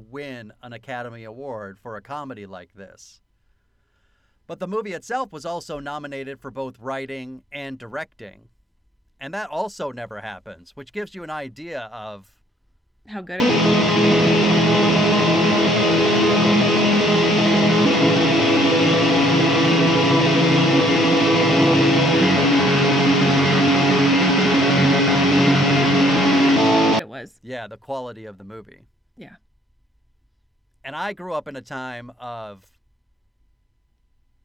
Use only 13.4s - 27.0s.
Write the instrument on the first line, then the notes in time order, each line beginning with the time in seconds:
overdriven electric guitar
13.42 A3 B3
13.50 E3 G#3
13.57 E3 G#3
13.65 E3 G#3
13.73 E3 G#3
13.80 E3 G#3
13.88 E3 G#3
13.96 E3 G#3
14.03 E3 G#3
14.11 E3 G#3
14.19 E3 G#3
14.27 E3 G#3
14.34 E3 G#3
14.42 E3 G#3
14.50 E3 G#3
14.57 E3 G#3
14.66 E3 G#3
14.74 E3 G#3
14.82 E3 G#3
14.88 E3 G#3
14.96 E3 G#3
15.03 E3 G#3
15.13 E3 G#3
15.19 E3 G#3
15.27 E3 G#3
15.35 E3 G#3
15.43 E3 G#3
15.50 E3 G#3
15.57 E3 G#3
15.67 E3 G#3
15.75 E3 G#3
15.83 E3 G#3
15.91 E3 G#3
15.98 E3 G#3
16.06 E3 G#3
16.14 E3 G#3
16.21 E3 G#3
16.30 E3 G#3
16.37 E3 G#3
16.45 E3 G#3
16.53 E3 G#3
16.61 E3 G#3
16.68 E3 G#3
16.76 E3 G#3
16.84 E3 G#3
16.92 E3 G#3
16.99 E3 G#3
17.07 E3 G#3
17.15 E3 G#3
17.22 E3 G#3
17.30 E3 G#3
17.38 E3 G#3
17.45 E3 G#3
17.54 E3 G#3
17.62 E3 G#3
17.70 E3 G#3
17.78 E3 G#3
17.86 C#3 E3
17.94 C#3 E3
18.02 C#3 E3
18.09 C#3 E3
18.16 C#3 E3
18.24 C#3 E3
18.31 C#3 E3
18.40 C#3 E3
18.47 C#3 E3
18.56 C#3 E3
18.63 C#3 E3
18.71 C#3 E3
18.79 C#3 E3
18.86 C#3 E3
18.94 C#3 E3
19.02 C#3 E3
19.10 C#3 E3
19.17 C#3 E3
19.24 C#3 E3
19.33 C#3 E3
19.40 C#3 E3
19.47 C#3 E3
19.56 C#3 E3
19.64 C#3 E3
19.71 C#3 E3
19.78 C#3 E3
19.86 C#3 E3
19.95 C#3 E3
20.03 C#3 E3
20.11 C#3 E3
20.18 C#3 E3
20.26 C#3 E3
20.35 C#3 E3
20.42 C#3 E3
20.49 C#3 E3
20.57 C#3 E3
20.65 C#3 E3
20.72 C#3 E3
20.81 C#3 E3
20.88 C#3 E3
20.97 C#3 E3
21.04 C#3 E3
21.11 C#3 E3
21.20 C#3 E3
21.27 C#3 E3
21.35 C#3 E3
21.43 C#3 E3
21.50 C#3 E3
21.58 C#3 E3
21.66 C#3 E3
21.74 C#3 E3
21.82 C#3 E3
21.89 C#3 E3
21.99 C#3 E3
22.05 C#3 E3
22.13 C#3 E3
22.21 F#2 C#3
22.29 F#2 C#3
22.37 F#2 C#3
22.44 F#2 C#3
22.51 F#2 C#3
22.60 F#2 C#3
22.67 F#2 C#3
22.75 F#2 C#3
22.82 F#2 C#3
22.90 F#2 C#3
22.98 F#2 C#3
23.06 F#2 C#3
23.14 F#2 C#3
23.21 F#2 C#3
23.29 F#2 C#3
23.37 F#2 C#3
23.45 F#2 C#3
23.52 F#2 C#3
23.60 F#2 C#3
23.68 F#2 C#3
23.75 F#2 C#3
23.82 F#2 C#3
23.89 F#2 C#3
23.98 F#2 C#3
24.06 F#2 C#3
24.14 F#2 C#3
24.21 F#2 C#3
24.29 F#2 C#3
24.38 F#2 C#3
24.46 F#2 C#3
24.54 F#2 C#3
24.61 F#2 C#3
24.70 F#2 C#3
24.77 F#2 C#3
24.84 F#2 C#3
24.92 F#2 C#3
24.99 F#2 C#3
25.08 F#2 C#3
25.15 F#2 C#3
25.23 F#2 C#3
25.31 F#2 C#3
25.38 F#2 C#3
25.46 F#2 C#3
25.55 F#2 C#3
25.62 F#2 C#3
25.70 F#2 C#3
25.77 F#2 C#3
25.85 F#2 C#3
25.94 F#2 C#3
26.01 F#2 C#3
26.09 F#2 C#3
26.17 F#2 C#3
26.25 F#2 C#3
26.33 F#2 C#3
26.40 F#2 C#3
26.48 F#2 C#3
26.57 A3 C#4 E4 A4
26.93 A3 C#4 E4 A4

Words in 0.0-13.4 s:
win an Academy Award for a comedy like this. But the movie itself was also nominated for both writing and directing. And that also never happens, which gives you an idea of, How good